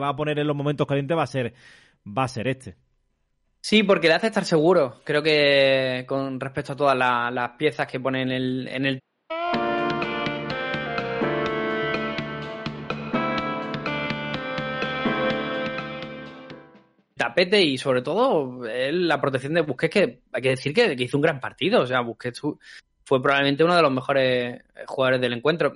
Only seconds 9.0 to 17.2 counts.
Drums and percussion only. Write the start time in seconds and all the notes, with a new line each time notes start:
9.54 kick, closed hi-hat
9.78 closed hi-hat
9.90 kick
10.02 cross-stick, closed hi-hat
10.26 kick, closed hi-hat
10.50 kick, closed hi-hat
10.74 kick, closed hi-hat
10.98 cross-stick, closed hi-hat
11.22 closed hi-hat
11.46 kick, closed hi-hat
11.70 closed hi-hat
11.94 cross-stick, closed hi-hat
12.18 kick, closed hi-hat
12.42 closed hi-hat
12.66 kick, closed hi-hat
12.90 cross-stick, closed hi-hat
13.14 closed hi-hat
13.38 kick, closed hi-hat
13.62 closed hi-hat
13.74 kick
13.86 cross-stick, closed hi-hat
14.10 kick, closed hi-hat
14.34 kick, closed hi-hat
14.58 kick, closed hi-hat
14.82 cross-stick, closed hi-hat
15.06 closed hi-hat
15.30 kick, closed hi-hat
15.54 closed hi-hat
15.66 kick
15.78 cross-stick, closed hi-hat
16.02 kick, closed hi-hat
16.26 closed hi-hat
16.50 kick, closed hi-hat
16.74 snare
16.98 snare
17.10 snare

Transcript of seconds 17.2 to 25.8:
tapete y sobre todo él, la protección de Busquets, que hay que decir que, hizo un gran partido. O sea, Busquets fue probablemente uno de los mejores jugadores del encuentro.